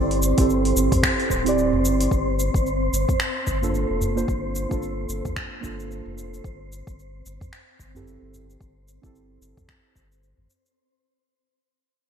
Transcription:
Already playing: sub bass G1, synth keys C4 E4 G4 D5, synth texture C4 C5
0.11 open hi-hat
0.22 shaker
0.37 sub bass G1, synth keys C4 E4 G4 A4, kick, open hi-hat, shaker
0.50 shaker
0.65 open hi-hat
0.76 sub bass G1, shaker
0.92 kick, open hi-hat, udu, shaker
1.03 finger snap, kick, shaker
1.20 open hi-hat
1.30 sub bass D1, kick, shaker
1.44 synth keys C4 E4 G4, open hi-hat, shaker
1.49 synth keys D5
1.58 shaker
1.73 sub bass G1, udu
1.85 shaker
2.00 open hi-hat, shaker
2.11 sub bass G1, kick, shaker
2.39 shaker
2.54 sub bass G1, kick, shaker
2.67 shaker
2.92 sub bass G1, shaker
3.08 kick, udu, shaker
3.20 finger snap, shaker
3.47 sub bass G1, kick, shaker
3.62 synth keys A#3 D4 F4 A4, udu, shaker
3.75 shaker
3.90 sub bass F1
4.01 udu, shaker
4.16 synth keys A#3 D4 F4 C5, shaker
4.28 sub bass G1, kick, shaker
4.55 shaker
4.69 sub bass G1, synth keys A#3 D4 F4, kick, shaker
4.73 synth keys A4
4.83 shaker
5.09 sub bass G1, shaker
5.25 kick, udu, shaker
5.36 finger snap, kick, shaker
5.61 sub bass G1, synth keys A#3 D4 F4, kick, shaker
5.65 synth keys A4
5.80 shaker
5.91 shaker
6.06 sub bass F1, udu
6.18 shaker
6.34 shaker
6.44 sub bass G1, kick, shaker
6.72 shaker
6.87 sub bass G1, kick, shaker
6.99 shaker
7.26 sub bass G1, shaker
7.40 kick, udu, shaker
7.53 finger snap, shaker
7.79 sub bass G1, kick, shaker
7.95 synth keys C4 E4 G4 A4, udu, shaker
8.07 shaker
8.22 sub bass G1
8.34 udu, shaker
8.50 shaker
8.61 sub bass G1, kick, shaker
8.88 shaker
9.02 sub bass G1, synth keys C4 E4 G4, kick, shaker
9.06 synth keys A4
9.15 shaker
9.41 sub bass G1, shaker
9.57 kick, udu, shaker
9.69 finger snap, kick, shaker
9.95 sub bass G1, kick, shaker
10.12 shaker
10.23 shaker
10.37 sub bass G1, udu
10.50 shaker
10.66 shaker

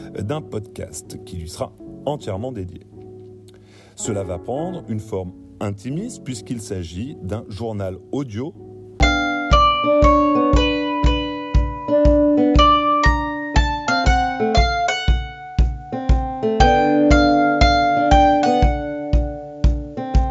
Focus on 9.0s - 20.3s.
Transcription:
Already playing: steel-string acoustic guitar B3 D4
9.00 steel-string acoustic guitar G2, mandolin F5, kick
9.50 steel-string acoustic guitar G2, mandolin D5, kick
9.84 steel-string acoustic guitar D4
10.02 steel-string acoustic guitar G2, mandolin C#5, kick
10.35 steel-string acoustic guitar B3
10.53 steel-string acoustic guitar G2, mandolin B4, kick
11.03 steel-string acoustic guitar G2, mandolin B4, kick
11.54 steel-string acoustic guitar G2, kick
11.88 steel-string acoustic guitar D4
12.05 steel-string acoustic guitar G2, kick
12.37 steel-string acoustic guitar B3
12.54 steel-string acoustic guitar D2, kick
12.59 mandolin D5
13.03 steel-string acoustic guitar D2, mandolin A#5, kick
13.54 steel-string acoustic guitar D2, mandolin A5, kick
13.88 steel-string acoustic guitar C4, mandolin F5
14.04 steel-string acoustic guitar D2, mandolin F#5, kick
14.40 steel-string acoustic guitar A3
14.55 steel-string acoustic guitar D2, mandolin F5, kick
14.88 mandolin F#5
15.08 steel-string acoustic guitar D2, kick
15.59 steel-string acoustic guitar D2, kick
15.92 steel-string acoustic guitar C4
16.09 steel-string acoustic guitar D2, kick
16.43 steel-string acoustic guitar A3
16.60 steel-string acoustic guitar G2 D3 B3 D4, mandolin G5, kick
17.11 steel-string acoustic guitar G2, mandolin F5, kick
17.61 steel-string acoustic guitar G2, mandolin F5, kick
17.97 steel-string acoustic guitar D4
18.11 steel-string acoustic guitar G2, mandolin G5, kick
18.43 steel-string acoustic guitar B3, mandolin F#5
18.62 steel-string acoustic guitar D2, kick
19.13 steel-string acoustic guitar D2, kick
19.64 steel-string acoustic guitar D2, kick
19.97 steel-string acoustic guitar C4
20.14 steel-string acoustic guitar D2, kick

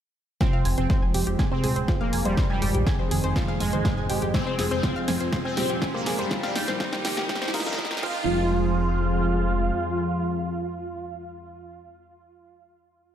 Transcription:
0.41 synth drone F2, digital synth lead C3, analog synth pad F3 G#3 C4 G#4, analog polysynth C4, synth arpeggio sound F4, kick, snare, closed hi-hat, riser
0.53 synth arpeggio sound F5
0.65 analog synth bass F1, synth arpeggio sound G#5, open hi-hat
0.78 analog synth bass F1, digital synth lead C3, analog polysynth C4, synth arpeggio sound C5, closed hi-hat
0.90 synth arpeggio sound C5, kick, snare, closed hi-hat
1.02 analog synth bass F1, synth arpeggio sound G#5
1.14 analog synth bass F1, synth stab G#2 F3 C4, synth arpeggio sound G4, open hi-hat
1.27 analog synth bass F1, synth arpeggio sound G4, closed hi-hat
1.39 synth stab G#2 F3 C4, synth arpeggio sound G#5, kick, snare, closed hi-hat
1.51 digital synth lead C3, analog polysynth C4, synth arpeggio sound C5
1.64 analog synth bass D#1, synth arpeggio sound G#4, open hi-hat
1.76 analog synth bass D#1, synth arpeggio sound C5, closed hi-hat
1.88 synth arpeggio sound F4, kick, snare, closed hi-hat
2.01 analog synth bass F1, digital synth lead A#2, analog polysynth A#3, synth arpeggio sound F5
2.13 analog synth bass F1, synth arpeggio sound G#5, open hi-hat
2.25 analog synth bass F1, digital synth lead G2, analog polysynth G3, synth arpeggio sound C5, closed hi-hat
2.37 analog synth pad D#3 G#3 C4, synth arpeggio sound C5, kick, snare, closed hi-hat
2.50 digital synth lead G2, analog polysynth G3, synth arpeggio sound G#5
2.62 analog synth bass F1, synth arpeggio sound G4, open hi-hat
2.75 analog synth bass A#1, synth arpeggio sound G4, closed hi-hat
2.87 synth arpeggio sound G#5, kick, snare, closed hi-hat
2.99 analog synth bass F1, synth arpeggio sound C5
3.11 analog synth bass F1, synth stab G#2 D#3 C4, synth arpeggio sound G#4, open hi-hat
3.24 analog synth bass F1, synth arpeggio sound C5, closed hi-hat
3.36 synth arpeggio sound F4, kick, snare, closed hi-hat
3.48 synth arpeggio sound F5
3.60 analog synth bass F1, digital synth lead G#2, analog polysynth G#3, synth arpeggio sound G#5, open hi-hat
3.73 analog synth bass F1, synth stab G#2 D#3 C4, synth arpeggio sound C5, closed hi-hat
3.85 synth arpeggio sound C5, kick, snare, closed hi-hat
3.97 analog synth bass F1, synth arpeggio sound G#5
4.10 analog synth bass F1, synth arpeggio sound G4, open hi-hat
4.22 analog synth bass F1, synth arpeggio sound G4, closed hi-hat
4.34 digital synth lead C3, analog synth pad F3, analog polysynth C4, synth arpeggio sound G#5, kick, snare, closed hi-hat
4.47 synth arpeggio sound C5
4.59 analog synth bass F1, synth arpeggio sound G#4, snare, open hi-hat
4.71 analog synth bass F1, digital synth lead C3, analog polysynth C4, synth arpeggio sound C5, closed hi-hat
4.83 synth arpeggio sound F4, kick, snare, closed hi-hat
4.96 analog synth bass F1, synth arpeggio sound F5
5.08 analog synth bass F1, synth stab G#2 F3 C4, synth arpeggio sound G#5, snare, open hi-hat
5.20 analog synth bass F1, synth arpeggio sound C5, closed hi-hat
5.33 synth arpeggio sound C5, kick, snare, closed hi-hat
5.45 digital synth lead C3, analog polysynth C4, synth arpeggio sound G#5
5.57 analog synth bass D#1, synth arpeggio sound G4, snare, open hi-hat
5.70 analog synth bass D#1, synth arpeggio sound G4, closed hi-hat
5.82 synth arpeggio sound G#5, kick, snare, closed hi-hat
5.94 analog synth bass F1, digital synth lead A#2, analog polysynth A#3, synth arpeggio sound C5
6.06 analog synth bass F1, synth arpeggio sound G#4, snare, open hi-hat
6.19 analog synth bass F1, digital synth lead G2, analog polysynth G3, synth arpeggio sound C5, closed hi-hat
6.31 analog synth pad D#3 G3 A#3 G4, synth arpeggio sound F4, kick, snare, closed hi-hat
6.43 digital synth lead G2, analog polysynth G3, synth arpeggio sound F5, snare
6.55 analog synth bass F1, synth arpeggio sound G5, snare, open hi-hat
6.68 analog synth bass A#1, synth arpeggio sound C5, snare
6.80 synth arpeggio sound C5, kick, snare, closed hi-hat
6.93 analog synth bass F1, synth arpeggio sound G5, snare
7.05 analog synth bass F1, synth arpeggio sound G4, snare, open hi-hat
7.17 analog synth bass F1, synth arpeggio sound G4, snare
7.29 synth arpeggio sound G5, kick, snare, closed hi-hat
7.35 snare
7.42 synth arpeggio sound C5, snare
7.48 snare
7.54 analog synth bass F1, synth stab G2 D#3 A#3, digital synth lead D#3, analog polysynth D#4, synth arpeggio sound F4, snare, open hi-hat
7.60 snare
7.66 analog synth bass F1, synth stab G2 D#3 A#3, synth arpeggio sound F4, snare, closed hi-hat
7.72 snare
7.78 synth arpeggio sound F4, kick, snare, closed hi-hat
7.85 snare
7.91 analog synth bass F1, synth arpeggio sound G5, snare
7.97 snare
8.03 analog synth bass F1, synth drone F2, synth stab G#2 F3 C4, digital synth lead F3, analog synth pad F3 G#3 C4 G#4, analog polysynth F4, synth arpeggio sound F4, kick, crash

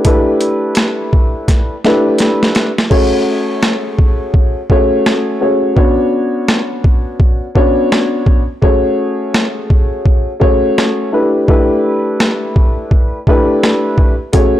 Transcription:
0.04 grand piano A3 D4 E4 G4 B4, kick, closed hi-hat
0.41 closed hi-hat
0.75 cross-stick, snare, closed hi-hat
1.13 kick
1.48 kick, snare, closed hi-hat
1.84 grand piano A3 D4 E4 G4 B4, snare
2.18 snare, closed hi-hat
2.43 snare
2.55 snare, closed hi-hat
2.78 snare
2.90 grand piano A3 C#4 F#4 G#4 C#5, kick, crash
3.63 cross-stick, snare
3.99 kick
4.34 kick
4.70 grand piano A3 C#4 F#4 G#4 C#5, kick
5.06 cross-stick, snare
5.40 grand piano A3 C#4 F#4 G#4 C#5
5.76 grand piano B3 C#4 D4 F#4 C#5, kick
6.48 cross-stick, snare
6.84 kick
7.20 kick
7.55 grand piano B3 C#4 D4 F#4 C#5, kick
7.92 cross-stick, snare
8.26 kick
8.61 grand piano A3 C#4 F#4 G#4 C#5, kick
9.34 cross-stick, snare
9.70 kick
10.06 kick
10.40 grand piano A3 C#4 F#4 G#4 C#5, kick
10.78 cross-stick, snare
11.12 grand piano A3 D4 E4 G4 B4
11.48 grand piano A3 D4 E4 G4 B4, kick
12.20 cross-stick, snare
12.56 kick
12.91 kick
13.27 grand piano A3 D4 E4 G4 B4, kick
13.63 cross-stick, snare
13.98 kick
14.33 grand piano A3 C#4 F#4 G#4 C#5, kick, closed hi-hat

